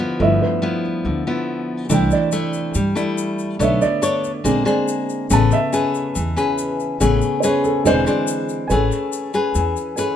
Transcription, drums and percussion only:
1.90 shaker
2.11 shaker
2.32 shaker
2.53 shaker
2.74 shaker
2.96 shaker
3.18 shaker
3.39 shaker
3.61 shaker
3.82 shaker
4.03 shaker
4.24 shaker
4.45 shaker
4.67 shaker
4.88 shaker
5.10 shaker
5.30 shaker
5.52 shaker
5.73 shaker
5.95 shaker
6.15 shaker
6.37 shaker
6.58 shaker
6.80 shaker
7.01 shaker
7.22 shaker
7.43 shaker
7.64 shaker
7.86 shaker
8.07 shaker
8.27 shaker
8.49 shaker
8.70 shaker
8.92 shaker
9.13 shaker
9.34 shaker
9.55 shaker
9.76 shaker
9.97 shaker

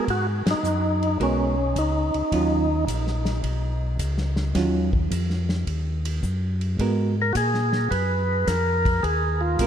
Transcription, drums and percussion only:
0.08 kick, ride
0.47 snare, ride
0.64 hi-hat pedal
1.03 ride
1.20 kick, ride
1.76 kick, hi-hat pedal, ride
2.14 ride
2.32 kick, ride
2.88 kick, hi-hat pedal, ride
3.07 snare
3.25 snare, ride
3.43 kick, ride
3.99 kick, hi-hat pedal, ride
4.18 snare
4.36 snare
4.55 kick, snare, ride
4.93 kick
5.11 kick, hi-hat pedal, ride
5.30 snare
5.49 snare
5.67 kick, ride
6.05 ride
6.23 kick, hi-hat pedal
6.61 ride
6.79 kick, ride
7.35 kick, hi-hat pedal, ride
7.54 snare
7.72 snare
7.91 kick, ride
8.47 kick, snare, hi-hat pedal, ride
8.85 kick, ride
9.03 kick, ride
9.59 kick, hi-hat pedal, ride

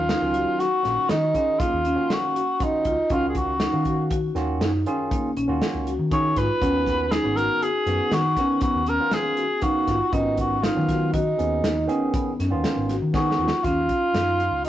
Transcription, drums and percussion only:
0.09 snare, closed hi-hat
0.34 closed hi-hat
0.60 snare, closed hi-hat
0.85 snare, closed hi-hat
1.09 snare, closed hi-hat
1.35 kick, closed hi-hat
1.60 kick, snare, closed hi-hat
1.85 closed hi-hat
2.10 snare, closed hi-hat
2.36 closed hi-hat
2.60 kick, closed hi-hat
2.85 kick, closed hi-hat
3.10 kick, closed hi-hat
3.35 kick, closed hi-hat
3.60 snare, closed hi-hat
3.85 kick, closed hi-hat
4.10 kick, closed hi-hat
4.36 snare, closed hi-hat
4.61 snare, closed hi-hat
4.86 closed hi-hat
5.11 kick, closed hi-hat
5.37 closed hi-hat
5.62 snare, closed hi-hat
5.87 closed hi-hat
6.11 kick, closed hi-hat
6.36 kick, snare, closed hi-hat
6.62 kick, closed hi-hat
6.86 kick, snare, closed hi-hat
7.12 snare, closed hi-hat
7.37 snare, closed hi-hat
7.62 closed hi-hat
7.87 snare, closed hi-hat
8.12 snare, closed hi-hat
8.37 kick, snare, closed hi-hat
8.61 kick, closed hi-hat
8.86 closed hi-hat
9.11 snare, closed hi-hat
9.37 closed hi-hat
9.62 kick, closed hi-hat
9.87 kick, snare, closed hi-hat
10.12 kick, closed hi-hat
10.37 kick, closed hi-hat
10.63 snare, closed hi-hat
10.89 kick, snare, closed hi-hat
11.14 kick, closed hi-hat
11.39 closed hi-hat
11.64 snare, closed hi-hat
11.89 closed hi-hat
12.14 kick, closed hi-hat
12.40 snare, closed hi-hat
12.64 snare, closed hi-hat
12.89 snare, closed hi-hat
13.14 kick, snare
13.31 snare
13.48 snare
13.64 kick, closed hi-hat
13.89 kick, closed hi-hat
14.15 snare, closed hi-hat
14.40 closed hi-hat
14.65 closed hi-hat

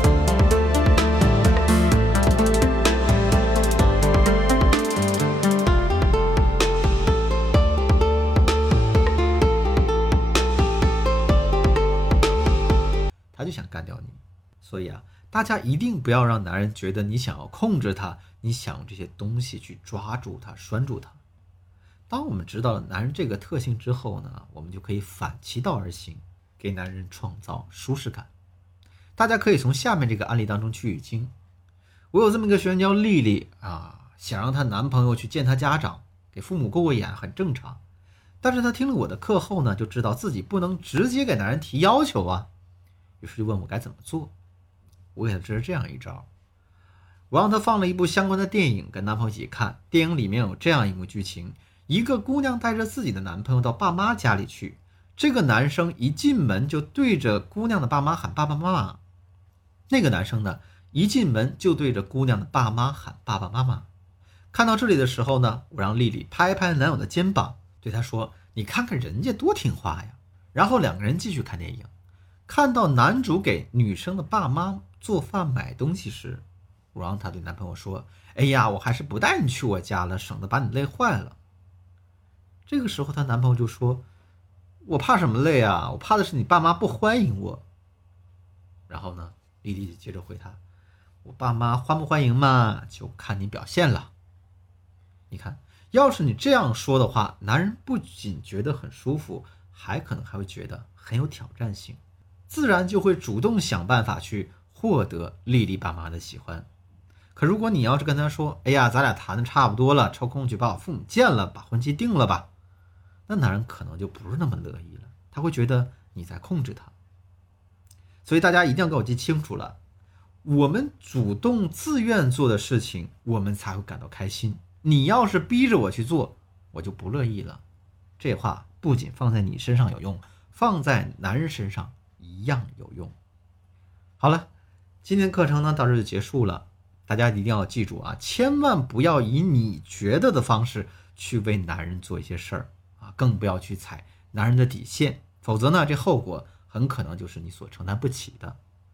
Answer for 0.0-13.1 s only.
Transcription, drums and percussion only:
0.04 kick, closed hi-hat
0.28 closed hi-hat
0.39 kick
0.51 closed hi-hat
0.74 closed hi-hat
0.86 kick
0.98 snare, closed hi-hat
1.21 kick, closed hi-hat
1.45 kick, closed hi-hat
1.57 cross-stick
1.68 open hi-hat
1.92 kick, closed hi-hat
2.15 closed hi-hat
2.23 kick, closed hi-hat
2.31 closed hi-hat
2.39 closed hi-hat
2.46 closed hi-hat
2.54 closed hi-hat
2.62 kick, closed hi-hat
2.85 snare, closed hi-hat
3.09 kick, closed hi-hat
3.32 kick, closed hi-hat
3.56 closed hi-hat
3.64 closed hi-hat
3.71 closed hi-hat
3.79 kick, closed hi-hat
4.03 closed hi-hat
4.14 kick
4.26 cross-stick, closed hi-hat
4.49 closed hi-hat
4.61 kick
4.73 snare, closed hi-hat
4.79 closed hi-hat
4.85 closed hi-hat
4.91 closed hi-hat
4.96 closed hi-hat
5.02 closed hi-hat
5.08 closed hi-hat
5.14 closed hi-hat
5.20 closed hi-hat
5.43 closed hi-hat, open hi-hat
5.51 closed hi-hat
5.59 closed hi-hat
5.67 kick
6.02 kick
6.37 kick
6.60 snare
6.84 kick
7.07 kick
7.54 kick
7.89 kick
8.36 kick
8.48 snare
8.71 kick
8.95 kick
9.07 cross-stick
9.42 kick
9.77 kick
10.12 kick
10.35 snare
10.59 kick
10.82 kick
11.29 kick
11.64 kick
11.76 cross-stick
12.11 kick
12.23 snare
12.46 kick
12.70 kick

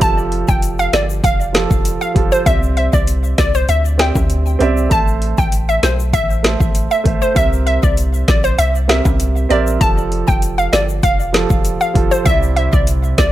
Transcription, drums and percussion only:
0.01 kick, closed hi-hat, shaker
0.18 shaker
0.32 closed hi-hat
0.48 kick, shaker
0.62 closed hi-hat, shaker
0.79 shaker
0.93 snare, closed hi-hat, shaker
1.10 shaker
1.24 kick, closed hi-hat, shaker
1.41 shaker
1.55 snare, closed hi-hat
1.71 kick, shaker
1.85 closed hi-hat, shaker
2.02 shaker
2.16 kick, closed hi-hat
2.32 shaker
2.46 kick, closed hi-hat, shaker
2.63 shaker
2.77 closed hi-hat
2.93 kick, shaker
3.07 closed hi-hat, shaker
3.24 shaker
3.38 kick, snare, closed hi-hat, shaker
3.55 shaker
3.69 closed hi-hat, shaker
3.85 shaker
3.99 snare, closed hi-hat
4.15 kick, high timbale, shaker
4.30 closed hi-hat, shaker
4.46 shaker
4.61 closed hi-hat, high timbale
4.77 shaker
4.91 kick, closed hi-hat, shaker
5.08 shaker
5.22 closed hi-hat
5.38 kick, shaker
5.52 closed hi-hat, shaker
5.69 shaker
5.83 snare, closed hi-hat, shaker
6.00 shaker
6.13 kick, closed hi-hat, shaker
6.30 shaker
6.44 snare, closed hi-hat
6.60 kick, shaker
6.75 closed hi-hat, shaker
6.91 shaker
7.05 kick, closed hi-hat
7.22 shaker
7.36 kick, closed hi-hat, shaker
7.53 shaker
7.67 closed hi-hat
7.83 kick, shaker
7.97 closed hi-hat, shaker
8.14 shaker
8.28 kick, snare, closed hi-hat, shaker
8.44 shaker
8.59 closed hi-hat, shaker
8.75 shaker
8.89 snare, closed hi-hat
9.05 kick, high timbale, shaker
9.20 closed hi-hat, shaker
9.36 shaker
9.50 closed hi-hat
9.67 shaker
9.81 kick, closed hi-hat, shaker
9.98 shaker
10.12 closed hi-hat
10.28 kick, shaker
10.42 closed hi-hat, shaker
10.58 shaker
10.73 snare, closed hi-hat, shaker
10.89 shaker
11.03 kick, closed hi-hat, shaker
11.20 shaker
11.34 snare, closed hi-hat
11.50 kick, shaker
11.65 closed hi-hat, shaker
11.81 shaker
11.95 kick, closed hi-hat
12.12 shaker
12.26 kick, closed hi-hat, shaker
12.43 shaker
12.57 closed hi-hat
12.73 kick, shaker
12.87 closed hi-hat, shaker
13.04 shaker
13.18 kick, snare, closed hi-hat, shaker

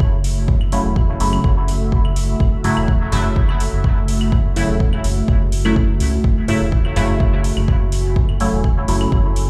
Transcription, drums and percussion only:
0.00 kick
0.24 open hi-hat
0.48 kick
0.61 claves
0.72 open hi-hat
0.96 kick
1.20 open hi-hat
1.33 claves
1.44 kick
1.68 open hi-hat
1.92 kick
2.05 claves
2.16 open hi-hat
2.40 kick
2.64 mid tom, open hi-hat
2.77 claves
2.88 kick
3.12 mid tom, open hi-hat
3.36 kick
3.49 claves
3.60 open hi-hat
3.84 kick
4.08 open hi-hat
4.21 claves
4.32 kick
4.56 open hi-hat
4.80 kick
4.93 claves
5.04 open hi-hat
5.28 kick
5.52 open hi-hat
5.65 claves
5.76 kick
6.00 open hi-hat
6.24 kick
6.48 mid tom, open hi-hat
6.72 kick
6.85 claves
6.96 mid tom, open hi-hat
7.20 kick
7.44 open hi-hat
7.57 claves
7.68 kick
7.92 open hi-hat
8.16 kick
8.29 claves
8.40 open hi-hat
8.64 kick
8.88 open hi-hat
9.01 claves
9.12 kick
9.36 open hi-hat

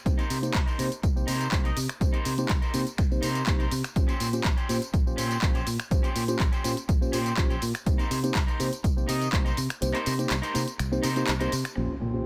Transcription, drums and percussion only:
0.06 kick, closed hi-hat, tambourine
0.19 closed hi-hat, tambourine
0.30 open hi-hat, tambourine
0.43 closed hi-hat, tambourine
0.54 kick, clap, closed hi-hat, tambourine
0.68 closed hi-hat, tambourine
0.79 open hi-hat, tambourine
0.92 closed hi-hat, tambourine
1.03 kick, closed hi-hat, tambourine
1.17 tambourine
1.28 open hi-hat, tambourine
1.41 closed hi-hat, tambourine
1.52 kick, clap, closed hi-hat, tambourine
1.65 closed hi-hat, tambourine
1.77 open hi-hat, tambourine
1.89 finger snap, closed hi-hat, tambourine
2.01 kick, closed hi-hat, tambourine
2.14 closed hi-hat, tambourine
2.25 open hi-hat, tambourine
2.38 closed hi-hat, tambourine
2.49 kick, clap, closed hi-hat, tambourine
2.62 closed hi-hat, tambourine
2.74 open hi-hat, tambourine
2.87 closed hi-hat, tambourine
2.98 finger snap, kick, closed hi-hat, tambourine
3.12 tambourine
3.23 open hi-hat, tambourine
3.35 closed hi-hat, tambourine
3.47 kick, clap, closed hi-hat, tambourine
3.60 closed hi-hat, tambourine
3.71 open hi-hat, tambourine
3.84 finger snap, closed hi-hat, tambourine
3.96 kick, closed hi-hat, tambourine
4.09 closed hi-hat, tambourine
4.20 open hi-hat, tambourine
4.33 closed hi-hat, tambourine
4.44 kick, clap, closed hi-hat, tambourine
4.58 closed hi-hat, tambourine
4.69 open hi-hat, tambourine
4.82 closed hi-hat, tambourine
4.94 kick, closed hi-hat, tambourine
5.07 tambourine
5.18 open hi-hat, tambourine
5.31 closed hi-hat, tambourine
5.42 kick, clap, closed hi-hat, tambourine
5.55 closed hi-hat, tambourine
5.67 open hi-hat, tambourine
5.80 finger snap, closed hi-hat, tambourine
5.91 kick, closed hi-hat, tambourine
6.04 closed hi-hat, tambourine
6.16 open hi-hat, tambourine
6.28 closed hi-hat, tambourine
6.39 kick, clap, closed hi-hat, tambourine
6.53 closed hi-hat, tambourine
6.64 open hi-hat, tambourine
6.77 closed hi-hat, tambourine
6.89 kick, closed hi-hat, tambourine
7.02 tambourine
7.13 open hi-hat, tambourine
7.26 closed hi-hat, tambourine
7.37 kick, clap, closed hi-hat, tambourine
7.50 closed hi-hat, tambourine
7.62 open hi-hat, tambourine
7.75 finger snap, closed hi-hat, tambourine
7.86 kick, closed hi-hat, tambourine
7.99 closed hi-hat, tambourine
8.11 open hi-hat, tambourine
8.24 closed hi-hat, tambourine
8.35 kick, clap, closed hi-hat, tambourine
8.48 closed hi-hat, tambourine
8.60 open hi-hat, tambourine
8.73 closed hi-hat, tambourine
8.84 kick, closed hi-hat, tambourine
8.98 tambourine
9.09 open hi-hat, tambourine
9.22 closed hi-hat, tambourine
9.33 kick, clap, closed hi-hat, tambourine
9.46 closed hi-hat, tambourine
9.57 open hi-hat, tambourine
9.70 finger snap, closed hi-hat, tambourine
9.82 closed hi-hat, tambourine
9.94 clap, closed hi-hat, tambourine
10.06 open hi-hat, tambourine
10.19 closed hi-hat, tambourine
10.30 clap, closed hi-hat, tambourine
10.43 closed hi-hat, tambourine
10.55 open hi-hat, tambourine
10.68 closed hi-hat, tambourine
10.79 finger snap, closed hi-hat, tambourine
10.93 tambourine
11.03 open hi-hat, tambourine
11.16 closed hi-hat, tambourine
11.27 clap, closed hi-hat, tambourine
11.41 closed hi-hat, tambourine
11.52 open hi-hat, tambourine
11.65 finger snap, closed hi-hat, tambourine

